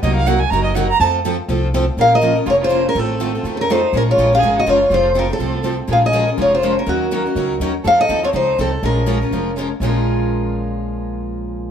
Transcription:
X:1
M:4/4
L:1/16
Q:"Swing" 1/4=245
K:Bbm
V:1 name="Steel-string acoustic guitar"
z16 | z16 | f2 e4 z2 d2 c4 B2 | =A8- A3/2 A/2 B2 c4 |
B2 d4 f4 e2 d4 | c4 B2 =A8 z2 | f2 e4 z2 d2 c4 B2 | G12 z4 |
f2 e4 d2 c4 =A4 | B12 z4 | z16 | z16 |]
V:2 name="Violin"
e2 f2 g2 a2 b2 e2 g2 b2 | =a2 z12 z2 | B2 B4 z2 F2 F4 D2 | C8- C3/2 C/2 D2 E4 |
D2 F4 A4 G2 F4 | F4 F2 C8 z2 | A2 A4 z2 F2 F4 D2 | B,12 z4 |
=A2 A4 F2 E4 C4 | D12 z4 | z16 | z16 |]
V:3 name="Steel-string acoustic guitar"
[C,G,B,EB]2 z2 [C,G,B,EB]2 z2 [C,G,B,EB]2 z2 [C,G,B,EB]2 z2 | [F,CF=A]2 z2 [F,CFA]2 z2 [F,CFA]2 z2 [F,CFA]2 z2 | [F,B,DFB]2 z2 [F,B,DFB]2 [DFB]2 [F,B,DFB]2 z2 [F,B,DFB]2 z2 | [E,=A,CF=A]2 z2 [E,A,CFA]2 [CFA]2 [E,A,CFA]2 z2 [E,A,CFA]2 z2 |
[F,A,DFB]2 z2 [F,A,DFB]2 [DFB]2 [F,A,DFB]2 z2 [F,A,DFB]2 z2 | [F,CF=A]2 z2 [F,CFA]2 [CFA]2 [F,CFA]2 z2 [F,CFA]2 z2 | [F,A,DFB]2 z2 [F,A,DFB]2 [DFB]2 [F,A,DFB]2 z2 [F,A,DFB]2 z2 | [E,G,DEB]2 z2 [E,G,DEB]2 [DEB]2 [E,G,DEB]2 z2 [E,G,DEB]2 z2 |
[F,CE=A]2 z2 [F,CEA]2 [CEA]2 [F,CEA]2 z2 [F,CEA]2 z2 | [F,A,DFB]2 z2 [F,A,DFB]2 [DFB]2 [F,A,DFB]2 z2 [F,A,DFB]2 z2 | [B,,F,A,DFB]16- | [B,,F,A,DFB]16 |]
V:4 name="Steel-string acoustic guitar"
[C,G,B,EB]2 z2 [C,G,B,EB]2 z2 [C,G,B,EB]2 z2 [C,G,B,EB]2 z2 | [F,=A,CF=A]2 z2 [F,A,CFA]2 z2 [F,A,CFA]2 z2 [F,A,CFA]2 z2 | [F,B,DFB]2 z2 [F,B,DFB]2 z2 [F,B,DFB]2 z2 [F,B,DFB]2 z2 | [E,=A,CF=A]2 z2 [E,A,CFA]2 z2 [E,A,CFA]2 z2 [E,A,CFA]2 z2 |
[F,A,DFB]2 z2 [F,A,DFB]2 z2 [F,A,DFB]2 z2 [F,A,DFB]2 z2 | [F,=A,CF=A]2 z2 [F,A,CFA]2 z2 [F,A,CFA]2 z2 [F,A,CFA]2 z2 | [F,A,DFB]2 z2 [F,A,DFB]2 z2 [F,A,DFB]2 z2 [F,A,DFB]2 z2 | [E,G,DEB]2 z2 [E,G,DEB]2 z2 [E,G,DEB]2 z2 [E,G,DEB]2 z2 |
[F,CE=A]2 z2 [F,CEA]2 z2 [F,CEA]2 z2 [F,CEA]2 z2 | [F,A,DFB]2 z2 [F,A,DFB]2 z2 [F,A,DFB]2 z2 [F,A,DFB]2 z2 | [B,,F,A,DFB]16- | [B,,F,A,DFB]16 |]
V:5 name="Upright bass" clef=bass
C,,8 G,,,8 | F,,8 C,,8 | B,,,8 F,,,8 | =A,,,8 F,,8 |
B,,,4 B,,,4 A,,,4 G,,,4 | F,,,8 C,,8 | B,,,8 F,,,8 | E,,8 D,,4 E,,4 |
F,,4 E,,4 D,,4 C,,4 | B,,,8 F,,,8 | B,,,16- | B,,,16 |]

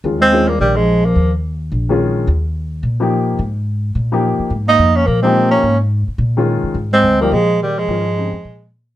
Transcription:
X:1
M:4/4
L:1/8
Q:"Swing" 1/4=214
K:Ebmix
V:1 name="Upright piano"
[E,A,DF] z [E,A,DF] z4 z | z4 z [E,A,DF]3 | z4 z [F,B,EG]3 | z4 z [F,B,EG]3 |
z4 z [F,B,EG]3 | z4 z [E,A,DF]3 | z3 [F,B,EG] z4 | [E,A,DF] z [D,G,CE] z4 z |]
V:2 name="Tenor saxophone"
z C2 B, G, A,2 B,- | B, z6 z | z8 | z8 |
z E2 D B, C2 D- | D z6 z | z C2 B, A,2 G, A,- | A,6 z2 |]
V:3 name="Bass clarinet" clef=bass
z A,2 G, E, F,2 F,- | F, z6 z | z8 | z8 |
z B,2 B, F, A,2 B,- | B, z6 z | z A,2 G, F,2 E, F,- | F,6 z2 |]
V:4 name="Upright bass" clef=bass
E,,4 B,,,4 | E,,4 B,,,4 | E,,4 B,,4 | A,,4 B,,3 z |
A,,2 F,,2 B,,4 | A,,3 z B,,3 z | A,,2 =D,,2 B,,4 | A,,3 F,, B,,4 |]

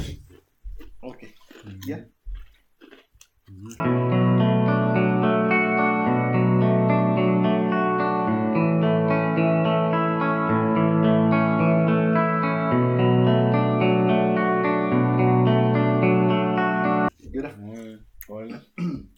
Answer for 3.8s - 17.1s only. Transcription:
X:1
M:4/4
L:1/8
Q:1/4=108
K:Bdor
V:1 name="Clean electric guitar"
B,, F, A, D F, A, F D | B,, F, A, D F, A, F D | A,, E, A, C E, A, E C | A,, E, A, C E, A, E C |
B,, F, A, D F, A, F D | B,, F, A, D F, A, F D |]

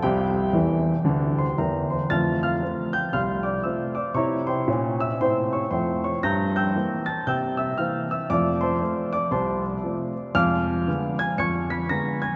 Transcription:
X:1
M:4/4
L:1/8
Q:"Swing" 1/4=116
K:F
V:1 name="Grand piano"
[Gg]4- [Gg] [cc'] [Bgb] [cc'] | [af'a'] [fc'f']2 [gg'] [fc'f'] [dd'] [ee'] [dd'] | [_db_d'] [cgc']2 [ee'] [cgc'] [dd'] [cgc'] [dd'] | [bg'b'] [ge'g']2 [aa'] [ge'g'] [ee'] [ff'] [ee'] |
[dd'] [cac']2 [dd'] [cac'] z3 | [fd'f']3 [_a_a'] [_d'a'_d''] [_c'_c''] [bb'] [aa'] |]
V:2 name="Grand piano" clef=bass
[C,,C,]2 [E,,E,]2 [D,,D,]2 [E,,E,]2 | [F,,A,]2 [F,A,C]2 C,,2 [F,A,C]2 | [C,E]2 [B,,_D]2 [A,,C]2 [F,,A,]2 | G,,2 [E,B,C]2 C,2 [E,B,C]2 |
[F,,A,]2 [F,A,C]2 C,,2 [F,A,C]2 | [F,,_A,]2 [D,A,_C]2 F,,2 [D,A,C]2 |]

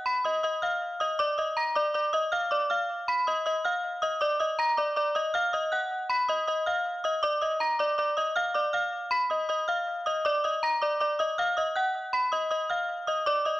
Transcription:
X:1
M:4/4
L:1/8
Q:1/4=159
K:Ebm
V:1 name="Synth bell"
[=b=b'] [^d^d'] [dd'] [ff']2 [dd'] [=d=d'] [^d^d'] | [bb'] [=d=d'] [dd'] [ee'] [ff'] [dd'] [ff']2 | [=b=b'] [ee'] [ee'] [ff']2 [ee'] [=d=d'] [ee'] | [bb'] [=d=d'] [dd'] [ee'] [ff'] [ee'] [gg']2 |
[=b=b'] [^d^d'] [dd'] [ff']2 [dd'] [=d=d'] [^d^d'] | [bb'] [=d=d'] [dd'] [ee'] [ff'] [dd'] [ff']2 | [=b=b'] [ee'] [ee'] [ff']2 [ee'] [=d=d'] [ee'] | [bb'] [=d=d'] [dd'] [ee'] [ff'] [ee'] [gg']2 |
[=b=b'] [^d^d'] [dd'] [ff']2 [dd'] [=d=d'] [^d^d'] |]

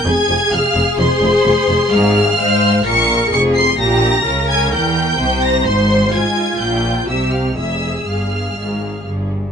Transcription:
X:1
M:4/4
L:1/8
Q:1/4=128
K:Fm
V:1 name="Violin section"
a'2 f'2 c'4 | f'4 d''2 d'' c'' | b'3 a' g'3 b' | c'2 a'2 g'2 =e' f' |
=e'2 f'4 z2 |]
V:2 name="Violin section"
a2 f2 c4 | f4 d'2 d' c' | b3 a g3 b | c2 a2 g2 =e f |
=e2 f4 z2 |]
V:3 name="Viola section"
A8- | A2 c2 B2 A2 | G2 B4 c2- | c2 F4 G2 |
A6- A z |]
V:4 name="Cello section" clef=bass
F,, F,, F,, F,, F,, F,, F,, F,, | A,,2 A,2 B,,2 F,,2 | B,,2 D,2 =E,2 C,2 | A,,2 A,2 B,,2 C,2 |
F,,2 G,,2 A,,2 G,,2 |]
V:5 name="Double bass section" clef=bass
F,,, F,,, F,,, F,,, F,,, F,,, F,,, F,,, | A,,,2 A,,2 B,,,2 F,,,2 | B,,,2 D,,2 =E,,2 C,,2 | A,,,2 A,,2 B,,,2 C,,2 |
F,,,2 G,,,2 A,,,2 G,,,2 |]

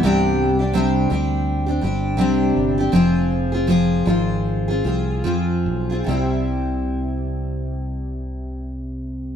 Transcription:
X:1
M:4/4
L:1/16
Q:"Swing 16ths" 1/4=77
K:C
V:1 name="Steel-string acoustic guitar"
[C,G,CDG]3 [CDG] [C,G,CDG]2 [G,CDG]3 [CDG] [G,CDG]2 [C,G,CDG]3 [CDG] | [F,CF_A]3 [CFA] [F,CFA]2 [F,CFA]3 [CFA] [F,CFA]2 [F,CFA]3 [CFA] | [C,G,CEG]16 |]
V:2 name="Fingered electric bass" clef=bass
C,,6 D,,4 G,,,2 C,,2 G,,,2 | F,,,6 _A,,,4 C,,2 F,,2 B,,,2 | C,,16 |]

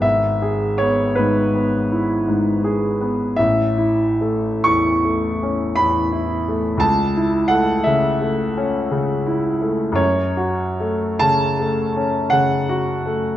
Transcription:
X:1
M:9/8
L:1/8
Q:3/8=55
K:Alyd
V:1 name="Grand piano"
e2 c B4- B z | e3 c'3 b3 | a2 f e4- e z | c3 a3 f3 |]
V:2 name="Grand piano"
G,,, G B, G,, B, E G,, G B, | A,,, E A, E,, A, C E,, E A, | C,, E A, C, A, C C, E A, | F,, F A, C, A, C C, F A, |]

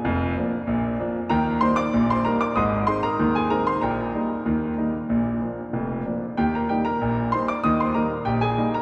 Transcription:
X:1
M:2/4
L:1/16
Q:1/4=95
K:Eb
V:1 name="Grand piano"
[Afa]6 z2 | [Bgb]2 [cc'] [dd']2 [cc'] [Bb] [dd'] | [ec'e']2 [cc'] [Bb]2 [Aa] [Bb] [cc'] | [Bgb]8- |
[Bgb]4 z4 | [Gg] [Bb] [Gg] [Bb]3 [cc'] [dd'] | [ee'] [cc'] [Bb]2 [Gg] [Aa]2 [Bb] |]
V:2 name="Grand piano" clef=bass
[F,,,F,,]2 [F,B,D]2 [B,,,B,,]2 [F,B,D]2 | [E,,E,]2 [G,B,E]2 [B,,,B,,]2 [G,B,E]2 | [A,,,A,,]2 [A,CE]2 [E,,E,]2 [A,CE]2 | [B,,,B,,]2 [G,B,E]2 [E,,E,]2 [G,B,E]2 |
[B,,,B,,]2 [F,B,D]2 [F,,,F,,]2 [F,B,D]2 | [E,,E,]2 [G,B,E]2 [B,,,B,,]2 [G,B,E]2 | [E,,E,]2 [G,B,E]2 [B,,,B,,]2 [G,B,E]2 |]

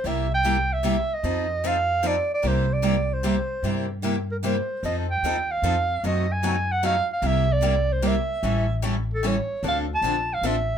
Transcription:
X:1
M:3/4
L:1/8
Q:"Swing" 1/4=150
K:Cmix
V:1 name="Clarinet"
e g2 e2 _e- | _e2 f2 d d | c d2 c3- | c z2 B c2 |
_e g2 f3 | ^d _a2 ^f =f f | e d2 c e2- | e2 z A ^c2 |
f a2 f e2 |]
V:2 name="Steel-string acoustic guitar"
[C,G,B,EG] z [C,G,B,EG] z [C,G,B,EG] z | [F,C_EA] z [F,CEA] z [F,CEA] z | [C,G,B,EG] z [C,G,B,EG] z [C,G,B,EG] z | [C,G,B,EG] z [C,G,B,EG] z [C,G,B,EG] z |
[F,C_EA] z [F,CEA] z [F,CEA] z | [C,^F,A,^D^F] z [C,F,A,DF] z [C,F,A,DF] z | [C,G,B,EG] z [C,G,B,EG] z [C,G,B,EG] z | [E,G,^CEA] z [E,G,CEA] z [E,G,CEA] z |
[D,F,CDA] z [D,F,CDA] z [D,F,CDA] z |]
V:3 name="Steel-string acoustic guitar"
[C,G,B,EG] z [C,G,B,EG] z [C,G,B,EG] z | [F,C_EA] z [F,CEA] z [F,CEA] z | [C,G,B,EG] z [C,G,B,EG] z [C,G,B,EG] z | [C,G,B,EG] z [C,G,B,EG] z [C,G,B,EG] z |
[F,C_EA] z [F,CEA] z [F,CEA] z | [^F,C^DA] z [F,CDA] z [F,CDA] z | [C,G,B,EG] z [C,G,B,EG] z [C,G,B,EG] z | [E,G,^CEA] z [E,G,CEA] z [E,G,CEA] z |
[D,F,CDA] z [D,F,CDA] z [D,F,CDA] z |]
V:4 name="Upright bass" clef=bass
C,,6 | F,,6 | C,,6 | G,,6 |
F,,2 _E,,2 F,,2 | ^F,,6 | C,,6 | A,,,6 |
D,,2 B,,,2 A,,,2 |]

